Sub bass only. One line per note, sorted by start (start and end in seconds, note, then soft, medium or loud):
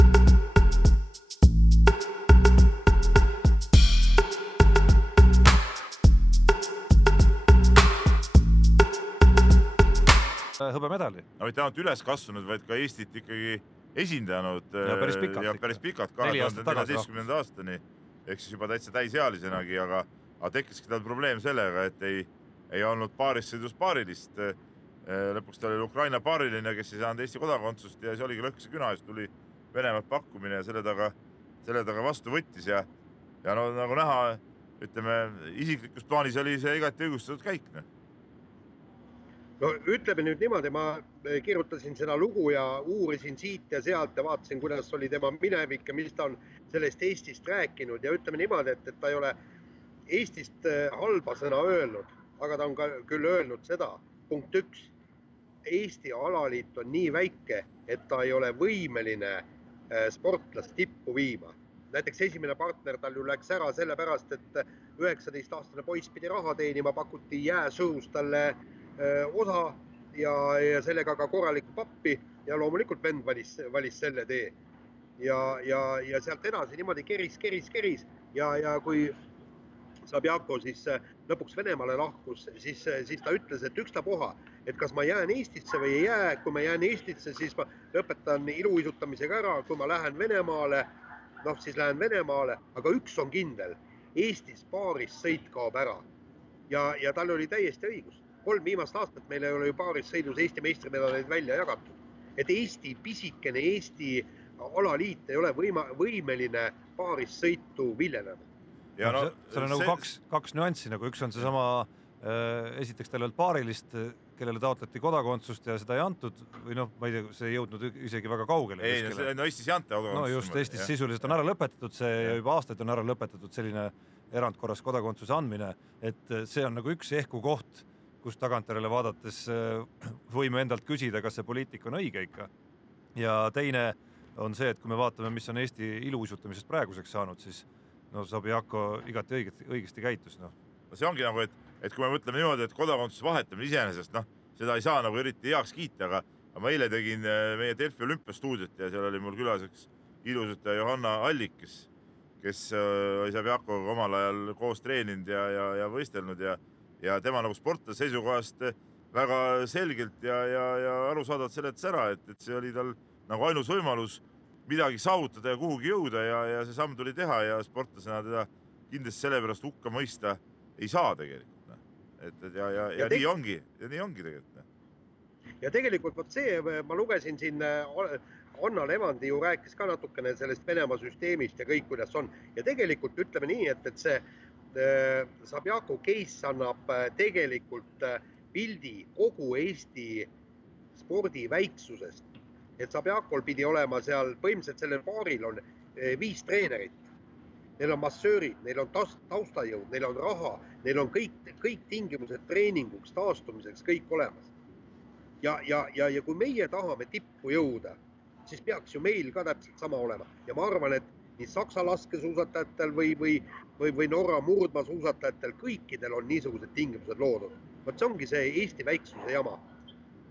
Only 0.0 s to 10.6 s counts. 0.00 0.35 B1 medium
0.56 0.93 E1 medium
1.43 1.90 A1 loud
2.29 2.66 B1 loud
2.87 3.24 E1 medium
3.73 4.21 E1 loud
4.60 4.97 G1 loud
5.18 5.54 B1 loud
6.04 6.51 E1 loud
6.91 7.27 G1 medium
7.49 7.85 B1 medium
8.35 8.82 A1 loud
9.22 9.58 B1 loud
9.79 10.16 E1 loud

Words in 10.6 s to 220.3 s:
hõbemedali. no mitte ainult üles kasvanud, vaid ka Eestit ikkagi esindanud. Ja päris pikalt ja päris pikalt, kahe tuhande neljateistkümnenda aastani ehk siis juba täitsa täisealisenagi, aga, aga tekkiski tal probleem sellega, et ei, ei olnud paarissõidus paarilist. lõpuks ta oli Ukraina paariline, kes ei saanud Eesti kodakondsust ja see oligi lõhkise küna eest tuli Venemaalt pakkumine ja selle taga, selle taga vastu võttis ja, ja no nagu näha, ütleme isiklikus plaanis oli see igati õigustatud käik, noh. No ütleme nüüd niimoodi, ma eh, kirjutasin seda lugu ja uurisin siit ja sealt ja vaatasin, kuidas oli tema minevik ja mis ta on sellest Eestist rääkinud ja ütleme niimoodi, et, et ta ei ole Eestist eh, halba sõna öelnud, aga ta on ka küll öelnud seda, punkt üks. Eesti alaliit on nii väike, et ta ei ole võimeline eh, sportlast tippu viima. näiteks esimene partner tal ju läks ära sellepärast, et üheksateistaastane poiss pidi raha teenima, pakuti jääsuus talle öö, osa ja, ja sellega ka korralikku pappi ja loomulikult vend valis, valis selle tee. ja, ja, ja sealt edasi niimoodi keris, keris, keris ja, ja kui Sabjako siis äh, lõpuks Venemaale lahkus, siis, siis ta ütles, et ükstapuha, et kas ma jään Eestisse või ei jää, kui ma jään Eestisse, siis ma lõpetan iluuisutamisega ära, kui ma lähen Venemaale, noh siis lähen Venemaale, aga üks on kindel, Eestis paaris sõit kaob ära ja, ja tal oli täiesti õigus. Kolm viimast aastat meil ei ole ju paarissõidus Eesti meistrimedaleid välja jagatud. et Eesti pisikene Eesti alaliit ei ole võima-, võimeline paarissõitu viljelema. ja no, seal on nagu kaks, kaks nüanssi nagu üks on seesama äh, esiteks tal ei olnud paarilist, kellele taotleti kodakondsust ja seda ei antud või noh, ma ei tea, see ei jõudnud isegi väga kaugele. ei, no see, no Eestis ei anta no just Eestis. sisuliselt on ära lõpetatud see ja juba aastaid on ära lõpetatud selline erandkorras kodakondsuse andmine, et see on nagu üks ehku koht, kus tagantjärele vaadates äh, võime endalt küsida, kas see poliitika on õige ikka. ja teine on see, et kui me vaatame, mis on Eesti iluuisutamisest praeguseks saanud, siis no Sabjako igati õigesti, õigesti käitus, noh. no see ongi nagu, et, et kui me mõtleme niimoodi, et kodakondsuse vahetamine iseenesest noh, seda ei saa nagu eriti heaks kiita, aga, ma eile tegin äh, meie Delfi olümpiastuudiot ja seal oli mul külas üks ilusataja Johanna Allik, kes, kes äh, oli Sabjakoga omal ajal koos treeninud ja, ja, ja võistelnud ja, ja tema nagu sportlase seisukohast väga selgelt ja, ja, ja arusaadavalt seletas ära, et, et see oli tal nagu ainus võimalus midagi saavutada ja kuhugi jõuda ja, ja see samm tuli teha ja sportlasena teda kindlasti sellepärast hukka mõista ei saa tegelikult. et, et ja, ja, ja, Ja nii ongi ja nii ongi tegelikult. noh. ja tegelikult vot see, ma lugesin siin, Anna Levandi ju rääkis ka natukene sellest Venemaa süsteemist ja kõik, kuidas on ja tegelikult ütleme nii, et, et see äh, Sabjako case annab äh, tegelikult äh, pildi kogu Eesti spordi väiksusest. et Sabjakol pidi olema seal põhimõtteliselt sellel paaril on äh, viis treenerit. Neil on massöörid, neil on taust- taustajõud, neil on raha, neil on kõik, kõik tingimused treeninguks, taastumiseks kõik olemas ja, ja, ja, ja kui meie tahame tippu jõuda, siis peaks ju meil ka täpselt sama olema ja ma arvan, et nii Saksa laskesuusatajatel või, või, või, või Norra murdmaasuusatajatel, kõikidel on niisugused tingimused loodud. vot see ongi see Eesti väiksuse jama.